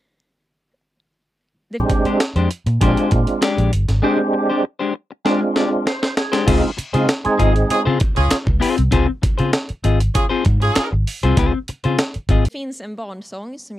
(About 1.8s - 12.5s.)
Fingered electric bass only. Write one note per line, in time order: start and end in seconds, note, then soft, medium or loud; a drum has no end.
2.05 muted fingered electric bass stroke soft
2.36 2.47 F2 medium
2.66 2.77 A#2 medium
2.82 2.93 A#1 medium
3.12 3.24 A#2 loud
3.58 3.69 A#1 medium
3.73 3.85 G1 medium
3.89 4.00 G#1 medium
6.48 6.60 C#2 loud
6.78 muted fingered electric bass stroke soft
6.94 7.05 C#3 medium
7.26 muted fingered electric bass stroke soft
7.40 7.63 G#1 medium
7.70 muted fingered electric bass stroke medium
7.87 7.97 C#3 loud
8.17 8.28 C#2 medium
8.47 8.58 C#2 medium
8.79 8.89 C2 loud
8.93 9.05 C#2 loud
9.23 muted fingered electric bass stroke soft
9.40 9.50 C#3 medium
9.70 muted fingered electric bass stroke soft
9.85 10.07 G#1 loud
10.46 10.69 G#2 loud
10.77 muted fingered electric bass stroke soft
10.92 11.03 G#1 medium
11.23 11.34 C2 loud
11.37 11.49 C#2 loud
11.69 muted fingered electric bass stroke soft
11.85 11.95 C#3 loud
12.16 muted fingered electric bass stroke soft
12.29 12.49 G#1 medium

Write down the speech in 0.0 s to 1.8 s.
det